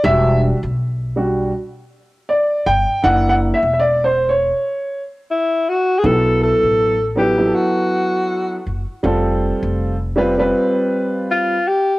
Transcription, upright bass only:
X:1
M:4/4
L:1/16
Q:"Swing 16ths" 1/4=80
K:Bm
V:1 name="Upright bass" clef=bass
E,,,3 B,,,4- B,,, z6 G,,, z | F,,,3 E,,,4- E,,, z8 | B,,,3 A,,,4- A,,, z6 F,,, z | =F,,,3 F,,,4- F,,, z8 |]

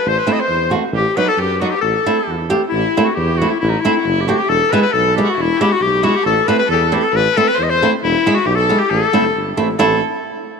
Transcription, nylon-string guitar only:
X:1
M:2/4
L:1/16
Q:1/4=136
K:none
V:1 name="Nylon-string guitar"
z2 [A,CE] z3 [A,C^F] z | z2 [^F,B,^D] z3 [F,B,D] z | z2 [A,CE] z3 [A,CG] z | z2 [A,CE] z3 [A,CE] z |
z2 [A,CE] z3 [A,CG] z | z2 [^G,B,E] z3 [G,B,E] z | z2 [^G,B,E] z3 [G,B,E] z | z2 [A,CE] z3 [A,CE] z |
z2 [A,CE] z3 [A,CE] z | z2 [^G,B,E] z3 [G,B,E] z | z2 [A,CE] z3 [A,CE] z | [A,CE]2 z6 |]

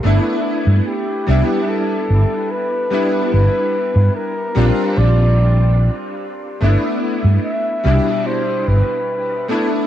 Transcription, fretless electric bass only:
X:1
M:4/4
L:1/16
Q:1/4=73
K:Clyd
V:1 name="Fretless electric bass" clef=bass
G,,, z2 G,, z2 C,, z3 G,,, z4 z | G,,, z2 G,, z2 _B,,, z B,,,4 z4 | G,,, z2 G,, z2 C,, z3 G,,, z4 z |]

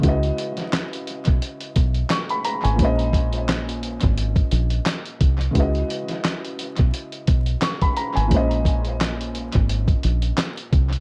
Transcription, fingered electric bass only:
X:1
M:4/4
L:1/16
Q:"Swing 16ths" 1/4=87
K:Bbm
V:1 name="Fingered electric bass" clef=bass
D,,2 z4 z _C,, z2 C,,2 z3 A,,, | B,,,6- B,,, A,,,3 B,,,2 z2 C,,2 | D,,2 z4 z _C,, z2 C,,2 z3 A,,, | B,,,6- B,,, A,,,3 B,,,2 z2 C,,2 |]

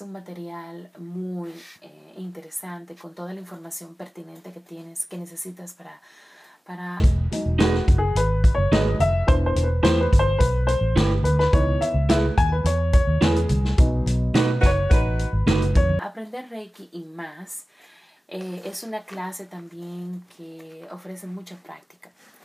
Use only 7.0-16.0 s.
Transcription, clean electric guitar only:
X:1
M:4/4
L:1/16
Q:1/4=107
K:E
V:1 name="Clean electric guitar"
z4 [DGB] z6 z [DGB] z3 | z4 [E=GB] z6 z [EGB] z3 | z4 [EGB] z6 z [EGB] z3 | z4 [DFB] z6 z [DFB] z3 |]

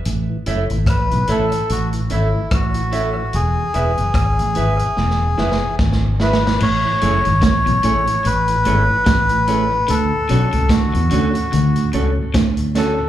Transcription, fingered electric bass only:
X:1
M:4/4
L:1/16
Q:"Swing 16ths" 1/4=73
K:A
V:1 name="Fingered electric bass" clef=bass
A,,, z F,,, G,,, A,,, B,,, A,,, z A,,,2 G,,, z A,,,4 | E,,, z E,,, F,,, G,,, A,,, G,,, z E,,,2 F,,, z G,,,4 | A,,, z F,,, G,,, A,,, B,,, A,,, z A,,,2 G,,, z A,,,4 | D,, z B,,, C,, D,, E,, D,, z D,,2 C,, z D,,4 |]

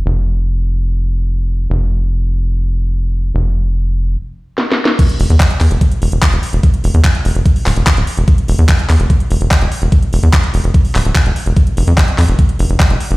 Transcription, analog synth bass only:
X:1
M:4/4
L:1/16
Q:1/4=146
K:Flyd
V:1 name="Analog synth bass" clef=bass
F,,,16 | F,,,16 | F,,,8 z8 | z2 E,,, E,, z2 E,, E,,, z2 E,,, E,,, z E,,, z E,,, |
z2 E,,, E,, z2 E,,, E,,, z2 D,,, E,,, z D,,, z E,,, | z2 E,,, E,, z2 E,, E,,, z2 E,,, E,,, z E,,, z E,,, | z2 E,,, E,, z2 E,,, E,,, z2 D,,, D,,, z E,,, z E,,, | z2 F,,, F,, z2 F,, F,,, z2 F,,, F,,, z F,,, z F,,, |]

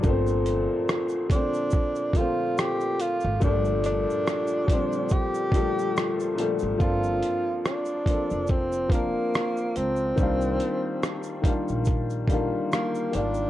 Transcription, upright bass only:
X:1
M:4/4
L:1/16
Q:"Swing 16ths" 1/4=71
K:Gm
V:1 name="Upright bass" clef=bass
G,,,3 z12 _A,,, | G,,,3 z12 _A,,, | G,,,2 z4 z F,,,4 z3 ^C,,2 | C,,2 z4 z B,,,4 z3 _A,,,2 |]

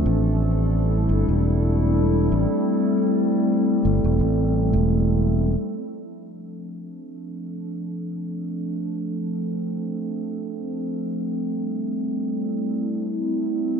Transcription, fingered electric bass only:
X:1
M:4/4
L:1/16
Q:"Swing 16ths" 1/4=87
K:Dm
V:1 name="Fingered electric bass" clef=bass
A,,,6 G,,, E,,,6 A,,, z2 | z6 G,,, E,,, A,,,3 E,,,4- E,,, | z16 | z16 |
z16 |]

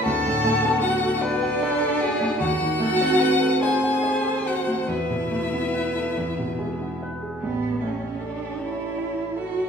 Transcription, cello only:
X:1
M:6/8
L:1/8
Q:3/8=50
K:A
V:1 name="Cello"
A2 F D3 | F3 G2 F | E4- E z | B, C D E2 F |]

